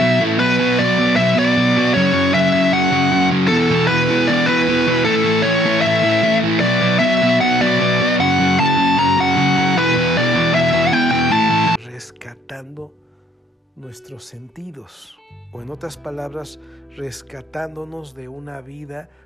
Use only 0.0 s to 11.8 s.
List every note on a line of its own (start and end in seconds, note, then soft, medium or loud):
0.00 0.19 B2 loud
0.00 0.19 F#3 loud
0.00 0.19 B3 loud
0.00 0.21 E5 medium
0.20 0.37 A2 medium
0.20 0.38 E3 loud
0.20 0.38 A3 loud
0.38 0.58 B2 loud
0.38 0.59 F#3 loud
0.38 0.59 B3 loud
0.38 0.80 B4 loud
0.59 0.78 B2 medium
0.59 0.79 F#3 medium
0.59 0.78 B3 medium
0.79 0.97 B2 loud
0.79 0.98 F#3 loud
0.79 0.99 B3 loud
0.79 1.16 D5 medium
0.98 1.16 B2 medium
0.98 1.16 F#3 medium
0.98 1.17 B3 loud
1.16 1.34 B2 loud
1.16 1.35 F#3 loud
1.16 1.35 B3 loud
1.16 1.37 E5 medium
1.35 1.56 B2 medium
1.35 1.56 F#3 medium
1.35 1.56 B3 medium
1.35 1.93 D5 medium
1.57 1.75 B2 loud
1.57 1.76 F#3 loud
1.57 1.77 B3 loud
1.77 1.94 B2 loud
1.77 1.95 F#3 medium
1.77 1.95 B3 loud
1.94 2.12 F#2 loud
1.94 2.12 C#3 loud
1.94 2.13 F#3 loud
1.94 2.34 C#5 loud
2.13 2.31 F#2 medium
2.13 2.33 C#3 medium
2.13 2.33 F#3 medium
2.33 2.52 F#2 loud
2.33 2.52 C#3 loud
2.33 2.52 F#3 loud
2.33 2.70 E5 medium
2.53 2.71 F#2 medium
2.53 2.72 C#3 loud
2.53 2.72 F#3 medium
2.72 2.89 F#2 medium
2.72 2.90 C#3 loud
2.72 2.91 F#3 loud
2.72 3.27 F#5 loud
2.91 3.10 F#2 medium
2.91 3.11 C#3 medium
2.91 3.11 F#3 medium
3.11 3.30 F#2 loud
3.11 3.30 C#3 loud
3.11 3.30 F#3 loud
3.31 3.49 F#2 medium
3.31 3.50 C#3 loud
3.31 3.50 F#3 loud
3.48 3.69 E2 loud
3.48 3.69 B2 loud
3.48 3.70 E3 loud
3.48 3.87 A4 loud
3.70 3.88 E2 loud
3.70 3.88 B2 loud
3.70 3.90 E3 loud
3.87 4.08 E2 loud
3.87 4.08 B2 loud
3.87 4.10 E3 loud
3.87 4.29 B4 loud
4.09 4.28 E2 medium
4.09 4.28 B2 medium
4.09 4.29 E3 loud
4.27 4.46 E2 medium
4.27 4.47 B2 loud
4.27 4.47 E3 loud
4.27 4.48 D5 loud
4.46 4.67 E2 medium
4.46 4.67 B2 medium
4.46 4.67 E3 loud
4.46 5.04 B4 loud
4.68 4.86 E2 loud
4.68 4.86 B2 loud
4.68 4.87 E3 loud
4.87 5.05 E2 medium
4.87 5.05 B2 medium
4.87 5.05 E3 loud
5.05 5.23 A2 loud
5.05 5.23 E3 loud
5.05 5.23 A3 loud
5.05 5.42 A4 loud
5.24 5.42 A2 medium
5.24 5.42 E3 medium
5.24 5.43 A3 loud
5.42 5.63 A2 loud
5.42 5.64 E3 loud
5.42 5.64 A3 loud
5.42 5.81 C#5 medium
5.64 5.84 A2 medium
5.64 5.85 E3 medium
5.64 5.85 A3 loud
5.81 6.37 E5 loud
5.86 6.02 A2 loud
5.86 6.02 E3 loud
5.86 6.03 A3 loud
6.03 6.22 A2 medium
6.03 6.22 E3 medium
6.03 6.22 A3 loud
6.23 6.42 A2 loud
6.23 6.42 E3 loud
6.23 6.43 A3 loud
6.43 6.61 A2 medium
6.43 6.61 E3 medium
6.43 6.62 A3 medium
6.60 6.80 B2 medium
6.60 6.81 F#3 loud
6.60 6.80 B3 loud
6.60 6.99 D5 loud
6.81 6.99 B2 medium
6.81 7.01 F#3 loud
6.81 6.99 B3 loud
6.99 7.21 B2 medium
6.99 7.22 F#3 loud
6.99 7.22 B3 loud
6.99 7.36 E5 loud
7.22 7.39 B2 medium
7.22 7.40 F#3 medium
7.22 7.39 B3 loud
7.40 7.60 B2 loud
7.40 7.60 F#3 medium
7.40 7.60 B3 loud
7.40 7.60 F#5 loud
7.61 7.78 B2 medium
7.61 7.80 F#3 medium
7.61 7.80 B3 medium
7.61 8.15 D5 loud
7.80 8.00 B2 loud
7.80 7.99 F#3 loud
7.80 8.00 B3 loud
8.00 8.18 B2 medium
8.00 8.18 F#3 medium
8.00 8.18 B3 loud
8.19 8.38 F#2 loud
8.19 8.39 C#3 loud
8.19 8.39 F#3 loud
8.19 8.59 F#5 loud
8.39 8.57 F#2 medium
8.39 8.58 C#3 medium
8.39 8.58 F#3 loud
8.58 8.76 F#2 loud
8.58 8.76 C#3 loud
8.58 8.77 F#3 loud
8.58 8.98 A5 loud
8.77 8.96 F#2 medium
8.77 8.97 C#3 medium
8.77 8.97 F#3 loud
8.97 9.16 F#2 loud
8.97 9.17 C#3 loud
8.97 9.17 F#3 loud
8.97 9.17 A#5 loud
9.17 9.36 F#2 medium
9.17 9.36 C#3 medium
9.17 9.37 F#3 medium
9.17 9.78 F#5 loud
9.37 9.55 F#2 loud
9.37 9.56 C#3 loud
9.37 9.57 F#3 loud
9.56 9.73 F#2 medium
9.56 9.74 C#3 medium
9.56 9.74 F#3 loud
9.76 9.95 E2 loud
9.76 9.95 B2 loud
9.76 9.96 E3 loud
9.76 10.16 B4 loud
9.96 10.15 E2 medium
9.96 10.16 B2 medium
9.96 10.16 E3 loud
10.17 10.33 E2 loud
10.17 10.34 B2 loud
10.17 10.34 E3 loud
10.17 10.54 D5 loud
10.34 10.52 E2 medium
10.34 10.53 B2 loud
10.34 10.53 E3 loud
10.53 10.71 E2 loud
10.53 10.72 B2 loud
10.53 10.72 E3 loud
10.53 10.83 E5 loud
10.72 10.91 E2 medium
10.72 10.91 B2 medium
10.72 10.92 E3 loud
10.85 10.93 F#5 loud
10.92 11.10 E2 loud
10.92 11.10 B2 loud
10.92 11.11 E3 loud
10.92 11.10 G5 loud
11.11 11.29 E2 medium
11.11 11.29 B2 medium
11.11 11.29 E3 medium
11.11 11.32 G5 loud
11.30 11.48 A2 loud
11.30 11.48 E3 loud
11.30 11.49 A3 loud
11.30 11.76 A5 loud
11.49 11.66 A2 medium
11.49 11.66 E3 medium
11.49 11.67 A3 medium
11.67 11.76 A2 loud
11.67 11.76 E3 loud
11.67 11.76 A3 loud